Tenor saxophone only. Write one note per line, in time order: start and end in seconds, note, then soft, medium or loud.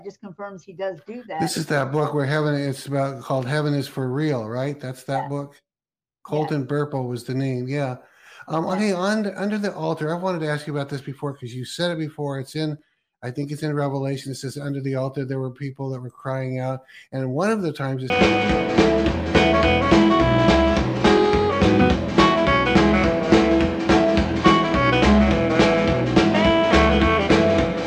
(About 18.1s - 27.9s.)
18.10 18.75 B3 loud
19.35 19.52 B3 medium
19.53 19.62 C#4 medium
19.63 19.83 B3 loud
19.81 19.91 C#4 medium
19.92 20.09 E4 loud
20.10 20.22 F#4 medium
20.20 20.75 E4 loud
21.04 21.52 G#4 loud
21.51 21.63 C#4 medium
21.61 21.78 B3 medium
21.79 21.89 B3 loud
22.18 22.36 F#4 loud
22.37 22.46 E4 medium
22.47 22.64 C#4 medium
22.66 22.76 B3 medium
22.76 22.92 G#3 medium
22.93 23.06 F#3 medium
23.04 23.20 E3 medium
23.21 23.76 E3 medium
24.44 24.62 F#4 loud
24.64 24.75 E4 medium
24.74 24.91 C#4 loud
24.92 25.05 B3 loud
25.03 25.20 G#3 medium
25.20 25.33 F#3 medium
25.32 25.49 E3 medium
25.49 26.04 E3 loud
26.34 26.73 E4 loud
26.72 26.92 A3 loud
26.90 27.02 B3 medium
27.01 27.20 A3 loud
27.18 27.28 G3 medium
27.29 27.85 E3 medium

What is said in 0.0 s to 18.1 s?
just confirms he does do that. this is that book where heaven. It's about called Heaven is for Real, right? That's that Yeah. book. Colton Burpo was the name. Yeah. Um, Yeah. Hey, on under the altar, I wanted to ask you about this before because you said it before. It's in, I think it's in Revelation. It says under the altar there were people that were crying out, and one of the times it